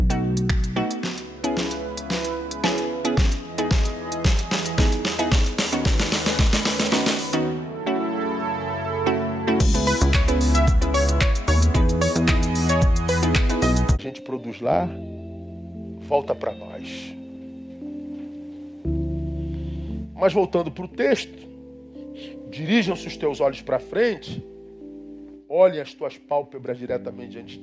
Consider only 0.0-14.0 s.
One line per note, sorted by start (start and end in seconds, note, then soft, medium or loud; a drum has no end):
0.00 0.82 B1 loud
0.10 0.45 A3 medium
0.10 0.45 B3 medium
0.10 0.46 D#4 medium
0.10 0.46 F#4 medium
0.10 closed hi-hat medium
0.37 closed hi-hat medium
0.49 finger snap loud
0.49 kick loud
0.64 closed hi-hat medium
0.76 1.03 A3 medium
0.76 1.03 B3 medium
0.76 1.03 D#4 medium
0.76 1.03 F#4 loud
0.91 closed hi-hat medium
1.03 3.15 C#2 medium
1.03 3.15 C#3 medium
1.03 3.15 E4 medium
1.03 3.15 B4 medium
1.03 snare medium
1.18 closed hi-hat soft
1.44 2.01 B3 medium
1.44 2.01 C#4 medium
1.44 2.01 E4 medium
1.44 2.02 G#4 medium
1.44 closed hi-hat medium
1.57 snare medium
1.71 closed hi-hat medium
1.97 closed hi-hat medium
2.10 snare medium
2.24 closed hi-hat medium
2.51 closed hi-hat medium
2.64 2.86 B3 medium
2.64 2.86 C#4 medium
2.64 2.86 E4 medium
2.64 2.86 G#4 loud
2.64 snare medium
2.78 closed hi-hat medium
3.05 3.17 B3 medium
3.05 3.17 C#4 medium
3.05 3.17 E4 medium
3.05 3.18 G#4 loud
3.05 closed hi-hat medium
3.17 5.30 E2 medium
3.17 5.30 E3 medium
3.17 5.30 G#4 medium
3.17 5.30 D#5 medium
3.17 kick loud
3.17 snare medium
3.32 closed hi-hat soft
3.58 4.16 B3 medium
3.58 4.16 D#4 medium
3.58 4.16 E4 medium
3.58 4.16 G#4 medium
3.58 closed hi-hat medium
3.71 kick loud
3.71 snare medium
3.85 closed hi-hat medium
4.12 closed hi-hat medium
4.24 kick loud
4.24 snare medium
4.39 closed hi-hat medium
4.51 snare medium
4.66 closed hi-hat medium
4.78 5.00 B3 loud
4.78 5.00 D#4 medium
4.78 5.00 E4 medium
4.78 5.00 G#4 loud
4.78 kick loud
4.78 snare medium
4.92 closed hi-hat medium
5.05 snare medium
5.19 5.31 B3 medium
5.19 5.32 D#4 medium
5.19 5.32 E4 medium
5.19 5.32 G#4 loud
5.19 closed hi-hat medium
5.32 7.44 D#2 medium
5.32 7.44 D#3 medium
5.32 7.44 C#4 medium
5.32 7.44 B4 medium
5.32 kick loud
5.32 snare loud
5.46 closed hi-hat soft
5.58 snare loud
5.58 open hi-hat medium
5.72 6.30 D#3 medium
5.72 6.30 B3 medium
5.72 6.30 C#4 medium
5.72 6.30 D#4 medium
5.72 6.30 F#4 medium
5.72 closed hi-hat medium
5.85 kick loud
5.85 snare medium
6.00 snare loud
6.00 closed hi-hat medium
6.12 snare loud
6.12 open hi-hat medium
6.26 snare loud
6.26 closed hi-hat medium
6.39 kick loud
6.39 snare loud
6.53 snare loud
6.53 closed hi-hat medium
6.65 snare loud
6.65 open hi-hat medium
6.80 snare loud
6.80 closed hi-hat medium
6.92 7.14 D#3 loud
6.92 7.14 B3 medium
6.92 7.14 C#4 medium
6.92 7.14 D#4 medium
6.92 7.14 F#4 loud
6.92 snare loud
7.06 snare loud
7.06 closed hi-hat medium
7.19 open hi-hat medium
7.33 7.46 D#3 medium
7.33 7.46 B3 medium
7.33 7.46 C#4 medium
7.33 7.46 D#4 medium
7.33 7.46 F#4 loud
7.33 closed hi-hat medium
7.46 9.58 F#2 medium
7.46 9.58 C#3 medium
7.46 9.58 E4 medium
7.46 9.58 A4 medium
7.86 8.44 A3 medium
7.86 8.44 C#4 medium
7.86 8.44 E4 medium
7.86 8.44 F#4 medium
9.06 9.28 A3 loud
9.06 9.29 C#4 medium
9.06 9.29 E4 medium
9.06 9.29 F#4 loud
9.47 9.60 A3 medium
9.47 9.60 C#4 medium
9.47 9.60 E4 medium
9.47 9.60 F#4 loud
9.60 9.93 C#2 loud
9.60 11.72 C#3 medium
9.60 11.72 G#3 medium
9.60 11.72 B3 medium
9.60 11.72 E4 medium
9.60 kick loud
9.60 crash loud
9.60 shaker medium
9.74 10.03 B3 medium
9.74 10.03 C#4 medium
9.74 10.03 E4 medium
9.74 10.03 G#4 medium
9.74 10.03 B4 medium
9.74 closed hi-hat medium
9.74 shaker medium
9.87 9.96 B4 medium
9.87 open hi-hat medium
9.87 shaker medium
10.01 11.19 C#2 loud
10.01 closed hi-hat medium
10.01 shaker medium
10.14 10.24 C#5 medium
10.14 kick loud
10.14 clap loud
10.14 shaker medium
10.28 10.57 B3 medium
10.28 10.57 C#4 medium
10.28 10.57 E4 medium
10.28 10.57 G#4 medium
10.28 10.57 B4 loud
10.28 closed hi-hat medium
10.28 shaker medium
10.41 open hi-hat medium
10.41 shaker medium
10.55 10.72 E5 medium
10.55 closed hi-hat medium
10.55 shaker medium
10.68 kick loud
10.68 shaker medium
10.81 11.32 B3 medium
10.81 11.32 C#4 medium
10.81 11.32 E4 medium
10.81 11.32 G#4 medium
10.81 11.32 B4 medium
10.81 closed hi-hat medium
10.81 shaker medium
10.94 11.03 C#5 medium
10.94 open hi-hat medium
10.94 shaker medium
11.09 closed hi-hat medium
11.09 shaker medium
11.21 11.30 C#5 medium
11.21 kick loud
11.21 clap loud
11.21 shaker medium
11.35 closed hi-hat medium
11.35 shaker medium
11.48 11.69 D#2 loud
11.48 11.57 C#5 medium
11.48 open hi-hat medium
11.48 shaker medium
11.62 closed hi-hat medium
11.62 shaker medium
11.74 12.08 E2 loud
11.74 13.87 E3 medium
11.74 12.03 B3 loud
11.74 13.99 B3 medium
11.74 12.03 D#4 medium
11.74 12.03 E4 medium
11.74 12.04 G#4 loud
11.74 13.87 G#4 medium
11.74 12.04 B4 loud
11.74 13.87 D#5 medium
11.74 kick loud
11.74 shaker medium
11.89 closed hi-hat soft
11.89 shaker medium
12.01 12.11 C#5 medium
12.01 open hi-hat medium
12.01 shaker medium
12.16 13.33 E2 loud
12.16 closed hi-hat medium
12.16 shaker medium
12.28 12.79 B3 medium
12.28 12.79 D#4 medium
12.28 12.79 E4 medium
12.28 12.79 G#4 medium
12.28 12.79 B4 medium
12.28 12.37 D#5 medium
12.28 kick loud
12.28 clap loud
12.28 shaker medium
12.43 closed hi-hat medium
12.43 shaker medium
12.55 open hi-hat medium
12.55 shaker medium
12.69 12.87 C#5 medium
12.69 closed hi-hat medium
12.69 shaker medium
12.82 kick loud
12.82 shaker medium
12.96 closed hi-hat medium
12.96 shaker medium
13.09 13.18 B4 medium
13.09 open hi-hat medium
13.09 shaker soft
13.23 13.36 B3 medium
13.23 13.36 D#4 medium
13.23 13.36 E4 medium
13.23 13.36 G#4 medium
13.23 13.36 B4 medium
13.23 closed hi-hat medium
13.23 shaker medium
13.35 kick loud
13.35 clap loud
13.35 shaker medium
13.49 13.78 B3 medium
13.49 13.78 D#4 medium
13.49 13.78 E4 medium
13.49 13.78 G#4 medium
13.49 13.78 B4 medium
13.49 closed hi-hat medium
13.49 shaker medium
13.62 13.83 B1 loud
13.62 13.71 D#5 medium
13.62 open hi-hat medium
13.62 shaker soft
13.76 closed hi-hat medium
13.76 shaker medium
13.89 13.99 D#2 loud
13.89 13.99 D#3 medium
13.89 13.99 C#4 medium
13.89 13.99 F#4 medium
13.89 kick loud
13.89 shaker medium